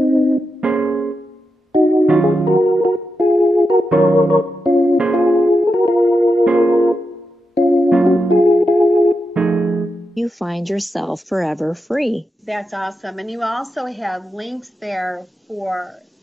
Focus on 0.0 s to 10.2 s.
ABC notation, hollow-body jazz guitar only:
X:1
M:4/4
L:1/8
Q:"Swing" 1/4=165
K:Bbm
V:1 name="Hollow-body jazz guitar"
z3 [B,DAc]3 z2 | z3 [E,G,DF]3 z2 | z4 z [E,G,DF]3 | z3 [B,DAc]3 z2 |
z3 [B,DAc]3 z2 | z3 [G,B,DF]3 z2 | z3 [F,=A,E^G]3 z2 |]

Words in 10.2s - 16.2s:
you find yourself forever free. That's awesome. And you also have links there for